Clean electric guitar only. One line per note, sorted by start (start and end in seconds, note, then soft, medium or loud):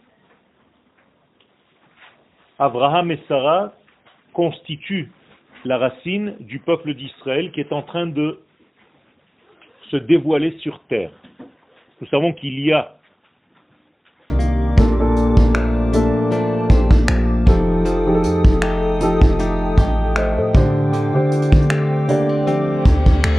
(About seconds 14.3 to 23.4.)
14.30 14.77 C3 medium
14.30 14.86 D#3 medium
14.30 15.55 D4 medium
14.39 15.55 A#3 medium
14.77 17.55 A#2 medium
15.54 16.31 F3 medium
15.54 15.93 A3 medium
15.54 16.31 D4 medium
15.93 16.32 A3 medium
16.31 17.08 F3 medium
16.31 18.62 A3 medium
16.31 16.69 D4 medium
16.70 16.91 C4 medium
16.91 17.55 D4 medium
17.08 17.46 F3 medium
17.47 17.84 F3 medium
17.85 20.63 F3 medium
18.62 19.39 A3 medium
18.62 18.99 D#4 medium
18.62 19.40 G4 medium
19.01 19.39 D#4 medium
19.39 20.16 A3 medium
19.39 20.63 D#4 medium
19.39 19.77 G4 medium
19.78 21.71 G4 medium
20.16 21.70 A3 medium
20.55 20.93 D3 medium
20.93 23.39 D3 medium
21.70 22.46 A3 medium
21.70 22.08 C4 medium
21.70 22.48 G4 medium
22.09 22.29 A#3 medium
22.29 22.46 C4 soft
22.47 23.23 A3 medium
22.47 23.39 C4 medium
22.47 22.85 G4 medium
22.86 23.39 G4 medium
23.24 23.39 A3 medium